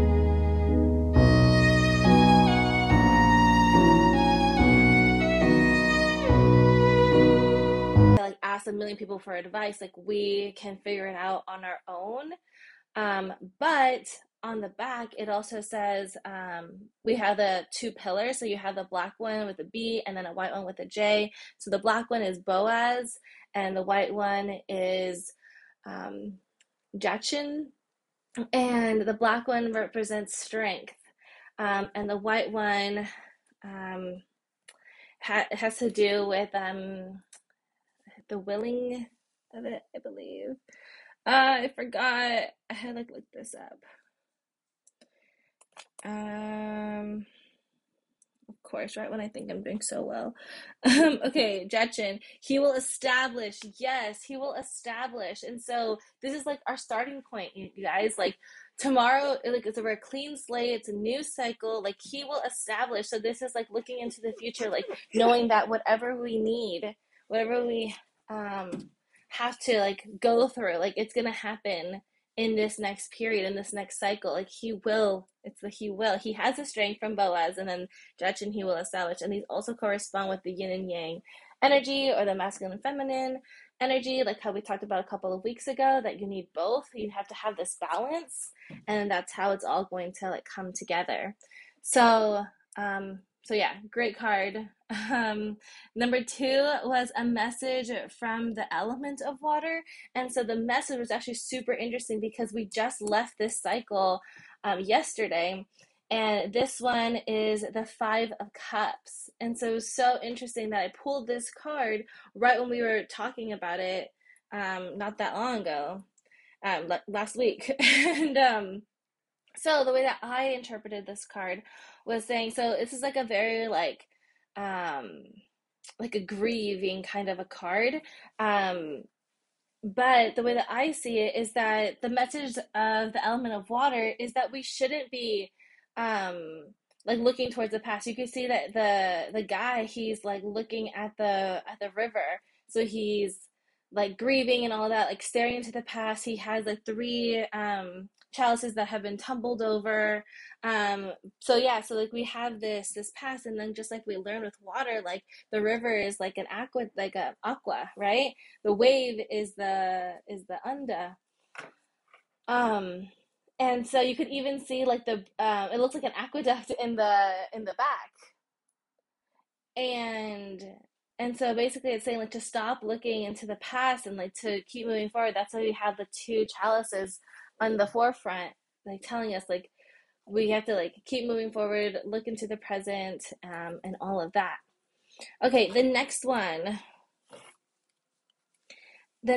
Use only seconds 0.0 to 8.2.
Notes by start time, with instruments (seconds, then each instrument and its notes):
Already playing: grand piano D#2 B3 D#4 G#4, cello G#3, violin G#4
0.68 grand piano B3 D#4 G#4
1.15 grand piano B1 B2, violin D#5
2.04 cello F#3, grand piano B3 D#4 F#4, violin G#5
2.48 violin F#5
2.90 grand piano A#1 A#2, violin A#5
3.74 cello E3, grand piano C#4 E4 F#4
4.15 violin G#5
4.57 grand piano B1 B2, violin F#5
5.20 violin E5
5.41 cello D#3, grand piano B3 D#4 F#4, violin D#5
6.28 grand piano B1 B2, violin B4
7.12 cello D#3, grand piano B3 D#4 F#4
7.95 grand piano G#1 G#2, violin B4